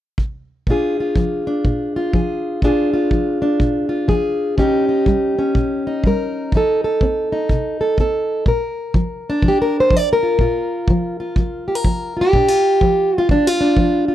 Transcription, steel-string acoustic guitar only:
0.68 1.13 A#2 medium
0.68 1.47 D4 soft
0.68 1.00 F4 soft
0.68 2.14 G#4 medium
1.00 1.95 F4 soft
1.17 1.61 F3 medium
1.47 2.61 D4 medium
1.65 2.10 A#2 medium
1.96 2.61 F4 medium
2.14 2.59 F3 medium
2.14 2.61 G#4 medium
2.63 3.08 A#2 medium
2.63 3.41 D4 medium
2.63 2.92 F4 medium
2.63 4.07 G#4 medium
2.94 3.88 F4 medium
3.13 3.57 F3 medium
3.42 4.56 D4 medium
3.59 4.05 A#2 medium
3.89 4.55 F4 soft
4.08 4.54 F3 medium
4.08 4.55 G#4 medium
4.57 5.03 D#3 medium
4.57 5.37 C#4 medium
4.57 4.88 D#4 medium
4.57 6.05 G4 medium
4.89 5.86 D#4 medium
5.08 5.52 G3 medium
5.39 6.52 C#4 medium
5.56 6.01 A#2 medium
5.87 6.52 D#4 medium
6.06 6.50 G3 medium
6.06 6.52 A#4 medium
6.55 6.99 F3 medium
6.55 7.31 D#4 soft
6.55 6.83 A4 medium
6.84 7.80 A4 medium
7.03 7.47 C4 medium
7.32 8.45 D#4 medium
7.52 7.96 C3 medium
7.81 7.99 A4 medium
8.00 8.44 C4 medium
8.00 8.46 A4 medium
8.47 8.92 A#2 medium
8.47 9.48 A#4 soft
8.95 9.40 F3 medium
9.30 9.93 D4 medium
9.44 9.89 F3 medium
9.48 9.61 G4 medium
9.62 9.77 A#4 medium
9.80 9.97 C5 medium
9.93 10.37 F3 medium
9.93 10.10 D5 medium
10.13 11.67 A#4 medium
10.23 10.41 F4 soft
10.40 10.85 A#2 medium
10.40 11.20 F4 soft
10.90 11.34 F3 medium
11.20 12.16 F4 soft
11.38 11.82 F3 medium
11.68 11.75 G4 soft
11.75 12.17 A#4 soft
11.86 12.30 F3 medium
12.17 12.34 F4 soft
12.21 13.18 G4 medium
12.35 12.78 A#2 medium
12.35 12.48 D4 soft
12.48 13.13 F4 soft
12.83 13.26 F3 medium
13.18 13.47 F4 medium
13.31 13.75 F3 medium
13.31 13.47 D4 medium
13.47 14.07 F4 medium
13.61 14.15 D4 soft
13.78 14.15 F3 medium
14.08 14.15 F4 soft

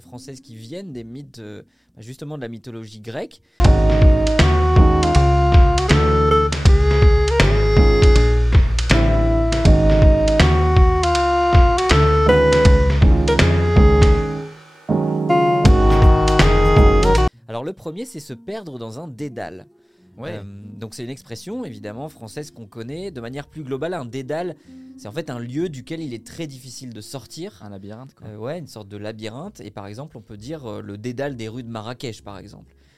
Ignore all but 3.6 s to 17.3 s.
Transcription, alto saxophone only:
3.67 4.44 D#4 medium
4.43 5.06 F#4 medium
5.04 5.81 F4 medium
5.80 5.87 F#4 medium
5.89 5.96 G#4 medium
5.94 6.30 A4 medium
6.31 6.47 A4 medium
6.69 7.32 G#4 medium
7.31 7.42 A#4 loud
7.44 8.51 G#4 medium
8.93 9.63 E4 medium
9.67 10.42 D#4 medium
10.41 11.05 F#4 medium
11.03 11.79 F4 medium
11.78 11.93 F#4 medium
11.91 12.28 A4 medium
12.29 12.94 B4 loud
13.28 13.34 A#4 medium
13.42 14.50 G#4 medium
15.30 15.69 F4 medium
15.68 16.44 F#4 medium
16.43 17.07 G#4 loud
17.05 17.17 A#4 medium
17.18 17.28 F#4 medium

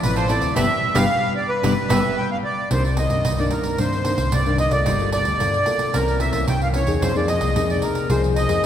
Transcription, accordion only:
0.03 0.15 B4 loud
0.16 0.29 C5 medium
0.29 0.54 D5 loud
0.56 0.98 E5 loud
0.95 1.33 F5 loud
1.36 1.50 D5 medium
1.49 2.26 B4 medium
1.90 2.15 E5 medium
2.17 2.30 G5 medium
2.31 2.37 F5 medium
2.44 2.69 D5 medium
2.71 2.84 C5 medium
2.85 2.97 D5 medium
2.97 3.39 D#5 medium
3.39 3.53 D5 medium
3.51 3.79 A#4 medium
3.78 4.34 C5 medium
4.33 4.58 D5 medium
4.60 4.72 D#5 medium
4.72 5.10 D5 medium
5.13 5.96 D5 medium
5.94 6.19 A#4 medium
6.21 6.46 E5 medium
6.48 6.61 G5 medium
6.62 6.68 F5 medium
6.75 7.03 C#5 medium
7.02 7.16 C5 medium
7.17 7.29 D5 medium
7.28 7.70 D#5 medium
7.70 7.84 D5 medium
7.82 8.10 A#4 medium
8.10 8.22 C5 medium
8.36 8.66 D#5 loud

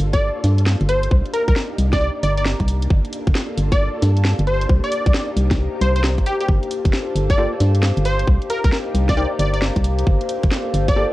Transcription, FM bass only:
0.00 0.31 G1 medium
0.44 0.76 G2 medium
0.81 1.08 G1 medium
1.11 1.22 C2 medium
1.48 1.54 C2 medium
1.78 2.10 C2 medium
2.23 2.55 G1 medium
2.60 2.88 C2 medium
2.90 3.02 G1 loud
3.27 3.33 G1 medium
3.58 3.89 G1 medium
4.03 4.34 G2 medium
4.39 4.67 G1 medium
4.69 4.81 C2 medium
5.06 5.12 C2 medium
5.37 5.68 C2 medium
5.81 6.19 C2 loud
6.18 6.24 G1 medium
6.48 6.60 G1 medium
6.85 6.91 G1 medium
7.16 7.47 G1 medium
7.60 7.92 G2 medium
7.97 8.25 G1 loud
8.28 8.39 C2 medium
8.64 8.71 C2 medium
8.95 9.26 C2 medium
9.39 9.71 G1 medium
9.76 10.04 C2 medium
10.07 10.18 G1 medium
10.43 10.50 G1 medium
10.74 11.05 G1 medium

